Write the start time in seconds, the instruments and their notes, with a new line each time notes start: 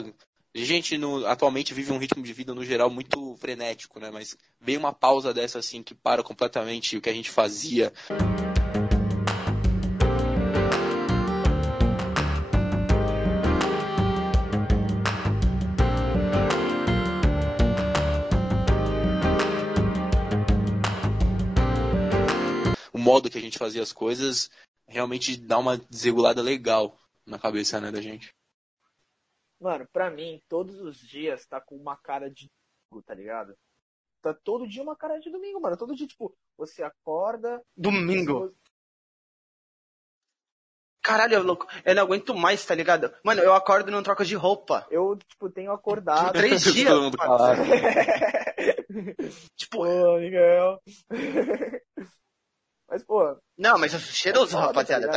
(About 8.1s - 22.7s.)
Already playing: electric grand piano D#3 G#3 C4 G4, tenor saxophone D#4
8.19 fm bass G#1, closed hi-hat, high conga
8.38 closed hi-hat, high conga
8.56 kick, closed hi-hat, high conga
8.74 fm bass G#2, closed hi-hat
8.91 fm bass G#2, kick, closed hi-hat, high conga
9.11 closed hi-hat, high conga
9.28 clap, closed hi-hat, high conga
9.47 fm bass G#1, closed hi-hat
9.64 kick, closed hi-hat, high conga
9.83 closed hi-hat, high conga
10.00 fm bass A#1, electric grand piano D3 A#3 C4 G4, tenor saxophone C4, kick, closed hi-hat, high conga
10.19 closed hi-hat
10.36 tenor saxophone D4, high conga
10.54 fm bass G1, electric grand piano D3 A#3 C4 G4, closed hi-hat, high conga
10.72 tenor saxophone F4, clap, closed hi-hat, high conga
10.91 closed hi-hat
11.09 fm bass A#1, tenor saxophone F4, closed hi-hat, high conga
11.28 tenor saxophone G4, closed hi-hat, high conga
11.45 fm bass D2, tenor saxophone C4, kick, closed hi-hat, high conga
11.63 closed hi-hat
11.81 fm bass A#2, kick, closed hi-hat, high conga
12.00 fm bass D2, clap, closed hi-hat, high conga
12.17 fm bass D2, clap, closed hi-hat, high conga
12.36 closed hi-hat
12.53 fm bass G#1, tenor saxophone D4, kick, closed hi-hat, high conga
12.72 fm bass G#1, closed hi-hat, high conga
12.89 fm bass G#1, electric grand piano D#3 G#3 C4 G4, tenor saxophone D#4, kick, closed hi-hat, high conga
13.08 closed hi-hat
13.25 high conga
13.43 fm bass D#1, electric grand piano D#3 G#3 C4 G4, tenor saxophone F4, closed hi-hat, high conga
13.61 tenor saxophone G4, clap, closed hi-hat, high conga
13.80 closed hi-hat
13.98 fm bass G#1, closed hi-hat, high conga
14.16 closed hi-hat, high conga
14.34 kick, closed hi-hat, high conga
14.53 fm bass G#2, closed hi-hat
14.70 fm bass G#2, kick, closed hi-hat, high conga
14.89 closed hi-hat, high conga
15.06 clap, closed hi-hat, high conga
15.25 fm bass G#1, closed hi-hat
15.42 fm bass C2, kick, closed hi-hat, high conga
15.61 fm bass D#2, closed hi-hat, high conga
15.78 fm bass A#1, electric grand piano D3 A#3 C4 G4, tenor saxophone C4, kick, closed hi-hat, high conga
15.97 closed hi-hat
16.14 tenor saxophone D4, high conga
16.32 fm bass G1, electric grand piano D3 A#3 C4 G4, closed hi-hat, high conga
16.51 tenor saxophone F4, clap, closed hi-hat, high conga
16.70 closed hi-hat
16.87 fm bass A#1, tenor saxophone F4, closed hi-hat, high conga
17.06 closed hi-hat, high conga
17.23 fm bass D2, tenor saxophone D4, kick, closed hi-hat, high conga
17.42 closed hi-hat
17.59 fm bass A#2, tenor saxophone D4, kick, closed hi-hat, high conga
17.78 fm bass D2, clap, closed hi-hat, high conga
17.95 fm bass D2, clap, closed hi-hat, high conga
18.14 closed hi-hat
18.31 fm bass G#1, tenor saxophone C4, kick, closed hi-hat, high conga
18.50 fm bass G#1, closed hi-hat, high conga
18.67 fm bass G#1, electric grand piano D#3 G#3 C4 G4, tenor saxophone D#4, kick, closed hi-hat, high conga
18.86 closed hi-hat
19.04 high conga
19.21 fm bass D#1, electric grand piano D#3 G#3 C4 G4, closed hi-hat, high conga
19.40 clap, closed hi-hat, high conga
19.59 closed hi-hat
19.76 fm bass G#1, closed hi-hat, high conga
19.95 closed hi-hat, high conga
20.12 kick, closed hi-hat, high conga
20.31 fm bass G#2, closed hi-hat
20.48 fm bass G#2, kick, closed hi-hat, high conga
20.67 closed hi-hat, high conga
20.85 clap, closed hi-hat, high conga
21.03 fm bass G#1, closed hi-hat
21.20 kick, closed hi-hat, high conga
21.39 closed hi-hat, high conga
21.56 fm bass A#1, electric grand piano D3 A#3 C4 G4, tenor saxophone C4, kick, closed hi-hat, high conga
21.76 closed hi-hat
21.93 tenor saxophone D4, high conga
22.10 fm bass G1, electric grand piano D3 A#3 C4 G4, closed hi-hat, high conga
22.29 tenor saxophone F4, clap, closed hi-hat, high conga
22.48 closed hi-hat
22.65 fm bass A#1, tenor saxophone F4, closed hi-hat, high conga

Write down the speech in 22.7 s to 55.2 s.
o modo que a gente fazia as coisas, realmente dá uma desregulada legal na cabeça, né, da gente. Mano, pra mim, todos os dias tá com uma cara de tá ligado? Tá todo dia uma cara de domingo, mano. Todo dia, tipo, você acorda. Domingo. você- Caralho, eu, louco. eu não aguento mais, tá ligado? Mano, eu acordo e não troco de roupa. Eu, tipo, tenho acordado. Três dias. Todo mundo mano. calado. Tipo, Pô, Miguel. Mas, pô. não, mas eu sou cheiroso, foda, rapaziada, tá?